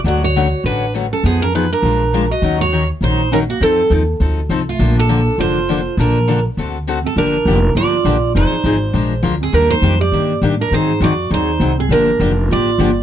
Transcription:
X:1
M:4/4
L:1/8
Q:"Swing" 1/4=203
K:Bb
V:1 name="Steel-string acoustic guitar"
d ^c3 _c2 z A | _A B _c B4 e- | e _d2 z c2 B _G | A2 z4 z F- |
F A3 c4 | B3 z4 A | B4 d4 | c6 z _A |
B c2 d3 z B | c2 d2 c3 _A | B4 d4 |]
V:2 name="Clarinet"
^F F3 D2 z ^C | _C _D E =D4 _G- | _G G2 z E2 _D B, | C2 z4 z A,- |
A, D3 F4 | D3 z4 C | D4 F4 | E4 z3 C |
D E2 G3 z D | E2 _G2 E3 C | D4 F4 |]
V:3 name="Steel-string acoustic guitar"
[D,^F,A,^C^F] z [D,F,A,CF] z [D,F,A,CF] z [D,F,A,CF] z | [F,_CE_A] z [F,CEA] z [F,_A,DFB] z [F,A,DFB] z | [E,_G,_DEB] z [E,G,DEB] z [E,G,DEB] z [E,G,DEB] z | [F,CEA] z [F,CEA] z [F,CEA] z [F,CEA] z |
[D,F,B,DA] z [D,F,B,DA] z [D,F,B,DA] z [D,F,B,DA] z | [D,F,B,DA] z [D,F,B,DA] z [D,A,C^FA] z [D,A,CFA] z | [D,F,B,DG] z [D,F,B,DG] z [D,F,B,DG] z [D,F,B,DG] z | [F,CE_A] z [F,CEA] z [F,_A,DFB] z [F,A,DFB] z |
[E,G,B,DG] z [E,G,B,DG] z [E,G,B,DG] z [E,G,B,DG] z | [E,_G,CE_A] z [E,G,CEA] z [E,G,CEA] z [E,G,CEA] z | [D,F,B,DG] z [D,F,B,DG] z [D,F,B,DG] z [D,F,B,DG] z |]
V:4 name="Upright bass" clef=bass
D,,4 A,,,4 | F,,4 B,,,4 | E,,4 B,,,4 | F,,2 E,,2 D,,2 C,,2 |
B,,,4 F,,,4 | B,,,4 D,,4 | G,,,2 F,,,2 G,,,2 B,,,2 | F,,, z _A,,,2 B,,,2 D,,2 |
E,,2 F,,2 G,,2 A,,2 | _A,,2 F,,2 E,,2 C,,2 | G,,,2 F,,,2 A,,,2 G,,,2 |]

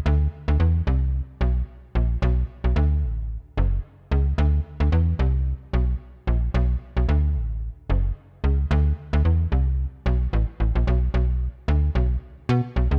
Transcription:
X:1
M:4/4
L:1/16
Q:"Swing 16ths" 1/4=111
K:Dlyd
V:1 name="FM bass" clef=bass
D,,2 z D,, E,,2 =C,,3 z B,,,2 z2 ^A,,,2 | B,,,2 z B,,, D,,2 A,,,3 z F,,,2 z2 C,,2 | D,,2 z D,, E,,2 =C,,3 z B,,,2 z2 ^A,,,2 | B,,,2 z B,,, D,,2 A,,,3 z F,,,2 z2 C,,2 |
D,,2 z D,, E,,2 =C,,3 z B,,,2 A,,, z A,,, ^A,,, | B,,,2 B,,,3 z D,,2 B,,,2 z2 B,, z B,,, C,, |]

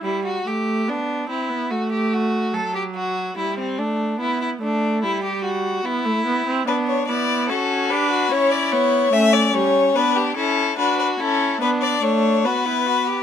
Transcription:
X:1
M:4/4
L:1/16
Q:1/4=72
K:Em
V:1 name="Violin"
z16 | z16 | B ^c d2 A2 B2 c d c2 e d c2 | B G A2 B B A2 B d ^c2 B4 |]
V:2 name="Violin"
E F G2 D2 E2 F G F2 A G F2 | E C D2 E E D2 E G F2 E4 | D2 E2 F2 G F E4 ^C4 | D2 E2 F2 E2 D4 F E F G |]
V:3 name="Viola"
G,2 A,2 B,2 C B, A,4 F,4 | G,2 A,2 B,2 A,2 G,4 B, A, B, C | B,2 B,2 ^C2 D2 C2 B,2 A,2 G,2 | B,2 ^C2 D2 C2 B,2 A,2 B,4 |]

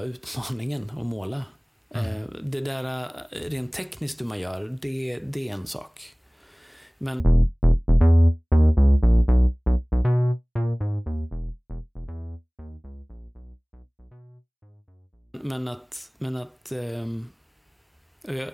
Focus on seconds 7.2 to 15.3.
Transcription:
X:1
M:4/4
L:1/16
Q:1/4=118
K:B
V:1 name="Analog synth bass" clef=bass
E,,,2 z E,,, z E,,, E,,3 z D,,2 C,,2 A,,,2 | B,,,2 z B,,, z B,,, B,,3 z A,,2 G,,2 D,,2 | E,,,2 z E,,, z E,,, E,,3 z D,,2 C,,2 A,,,2 | B,,,2 z B,,, z B,,, B,,3 z G,,2 F,,2 A,,,2 |]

